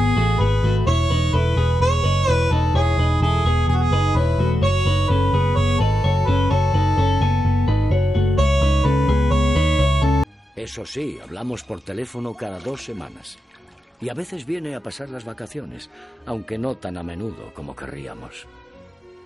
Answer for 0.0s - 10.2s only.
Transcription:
Already playing: G#1 B3 G#4
0.16 A1 A3 F#4
0.40 G#1 B3 G#4 B4
0.63 G#1 A3 F#4
0.87 E1 E4 C#5
1.10 E1 D#4 B4
1.34 E1 E4 A4 B4
1.56 E1 B3 G#4
1.80 E1 C#5
2.04 F#1 D#4 B4
2.28 E1 E4 B4 C#5
2.51 E1 D#4 A4 B4
2.74 E1 E4 G#4 C#5
2.98 E1 D#4 B4
3.21 E1 E4 G#4 A4
3.45 E1 B3 G#4
3.68 E1 G#4
3.76 F#4
3.82 G#4
3.91 F#1 D#4 B4
4.15 E1 E4 B4 C#5
4.38 E1 A3 F#4
4.62 F#1 F#4 C#5
4.85 F#1 D#4 B4
5.10 F#1 C#4 A4 B4
5.33 F#1 B3 G#4
5.57 F#1 C#5
5.80 G#1 D#4 A4 B4
6.04 F#1 F#4 C#5
6.27 F#1 C#4 A4 B4
6.51 F#1 F#4 A4 C#5
6.74 F#1 D#4 B4
6.98 F#1 C#4 A4
7.21 F#1 B3 G#5
7.45 F#1
7.68 G#1 D#4 B4
7.91 F#1 F#4 C#5
8.15 F#1 A3 F#4
8.38 C#2 E4 C#5
8.61 C#2 D#4 B4
8.85 C#2 C#4 A4 B4
9.08 C#2 B3 G#4
9.31 C#2 C#5
9.55 D#2 D#4 B4
9.79 C#2 E4 C#5
10.02 C#2 C#4 A4

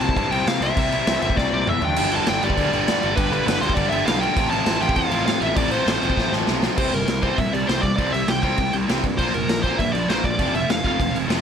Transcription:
0.01 C2 C3 G3 C4 A5, crash
0.09 kick
0.17 G2 C3 G3 C4 A5, kick, crash
0.31 C2 C3 G3 C4 G5, crash
0.47 C3 G3 C4 F5, snare, crash
0.61 C2 C3 G3 C4 E5, crash
0.76 C2 C3 G3 C4, kick, crash
0.92 C3 G3 C4, crash
1.07 C2 C3 G3 C4, snare, crash
1.22 G1 C3 G3 C4 E5, crash
1.30 kick
1.37 C2 C3 G3 C4 D5, kick, snare
1.53 C2 C3 G3 C4 D5
1.67 E1 E2 B2 E3 E5, mid tom
1.82 D2 D3 A3 D4 G5, floor tom
1.96 G1 G2 D3 G3, crash
2.11 G2 D3 G3, crash
2.16 A5
2.26 G1 G2 D3 G3 G5, snare, crash
2.43 G1 G2 D3 G3 D5, crash
2.50 kick
2.58 D2 G2 D3 G3, kick, crash
2.73 G1 G2 D3 G3, crash
2.88 G2 D3 G3, snare, crash
3.03 G1 G2 D3 G3, crash
3.16 G1 G2 D3 G3 B4, kick, crash
3.31 G2 D3 G3 B4, crash
3.46 G1 G2 D3 G3 B4, snare, crash
3.61 D2 G2 D3 G3 C5, crash
3.70 kick
3.74 G1 G2 D3 G3 D5, kick, crash
3.90 G1 G2 D3 G3 E5, crash
4.06 B1 G2 D3 G3 F5, snare, crash
4.20 G2 D3 G3 G5, crash
4.36 A1 F2 C3 F3, kick, crash
4.50 F2 C3 F3 A5, crash
4.66 A1 F2 C3 F3, snare, crash
4.81 A1 F2 C3 F3 G5, crash
4.89 kick
4.96 E2 F2 C3 F3 F5, kick, crash
5.11 A1 F2 C3 F3, crash
5.26 F2 A2 C3 F3 F5, snare, crash
5.41 A1 F2 C3 F3 E5, crash
5.56 A1 F2 C3 F3 D5, kick, crash
5.71 F2 C3 F3 C5, crash
5.86 A1 F2 C3 F3, snare, crash
6.01 E1 F2 C3 F3, crash
6.10 kick
6.17 A1 F2 C3 F3, kick, snare
6.31 A1 F2 C3 F3, snare
6.46 B1 F2 C3 F3, snare
6.62 F2 C3 F3, snare
6.76 C2 C3 G3 C4 C5, kick, crash
6.92 G1 C3 G3 A#4, crash
7.06 C2 C3 G3, snare, crash
7.22 C3 G3 C4 C5, kick, crash
7.38 A#2 C3 G3 E5, kick, crash
7.53 C2 C3 G3 D5, crash
7.66 C2 C3 G3 C4 C5, snare, crash
7.81 C2 C3 G3 D5, kick, crash
7.96 C2 C3 G3 C4 D5, kick, crash
8.12 C2 C3 G3 E5, crash
8.28 C2 C3 G3 G5, snare, crash
8.43 C2 C3 G3 C4 G5, kick, crash
8.57 C2 C3 G3, kick, crash
8.73 C2 C3 G3, crash
8.89 C2 C3 G3 C4, snare, crash
9.04 G2 C3 G3, kick, crash
9.18 A#1 A#2 F3 A#3 C5, kick, crash
9.34 F1 A#2 F3 A#4, crash
9.49 A#1 A#2 F3, snare, crash
9.63 A#2 F3 A#3 C5, kick, crash
9.78 G2 A#2 F3 E5, kick, crash
9.93 A#1 A#2 F3 D5, crash
10.08 A#1 A#2 F3 A#3 C5, snare, crash
10.24 A#1 A#2 F3 D5, kick, crash
10.39 F1 F2 C3 F3, kick, crash
10.54 F1 F2 C3 E5, crash
10.68 F1 F2 C3 F5, snare, crash
10.84 F1 F2 C3 F3 F5, kick, crash
11.00 F1 F2 C3, kick, crash
11.13 F1 F2 C3, crash
11.28 F1 F2 C3 F3, snare, crash

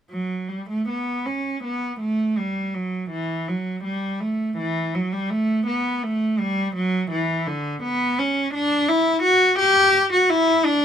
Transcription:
0.10 F#3
0.49 G3
0.70 A3
0.89 B3
1.26 C#4
1.64 B3
2.00 A3
2.38 G3
2.74 F#3
3.10 E3
3.48 F#3
3.84 G3
4.20 A3
4.57 E3
4.94 F#3
5.12 G3
5.30 A3
5.67 B3
6.03 A3
6.39 G3
6.76 F#3
7.11 E3
7.47 D3
7.83 B3
8.19 C#4
8.54 D4
8.88 E4
9.23 F#4
9.59 G4
10.13 F#4
10.30 E4
10.65 D4

